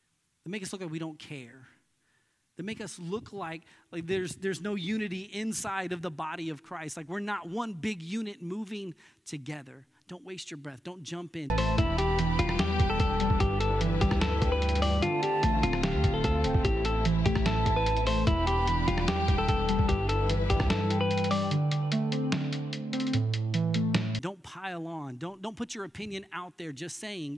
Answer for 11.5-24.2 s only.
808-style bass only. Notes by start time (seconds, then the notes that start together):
Already playing: A1
11.78 E1
12.39 E1
12.79 E1
13.00 E1
13.20 F1
13.30 E1
13.40 G1
14.01 G1
14.11 D2
14.42 D2
15.43 A1
15.63 D1
15.94 D2
16.04 D1
16.24 D2
16.44 C1
16.54 D1
16.65 A1
17.26 A1
17.36 A1
17.66 A1
18.27 E1
18.88 E1
19.28 E1
19.49 E1
19.69 F1
19.79 E1
19.89 G1
20.50 G1
20.60 D2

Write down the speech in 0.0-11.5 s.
that make us look like we don't care that make us look like like there's there's no unity inside of the body of Christ like we're not one big unit moving together don't waste your breath. Don't jump in.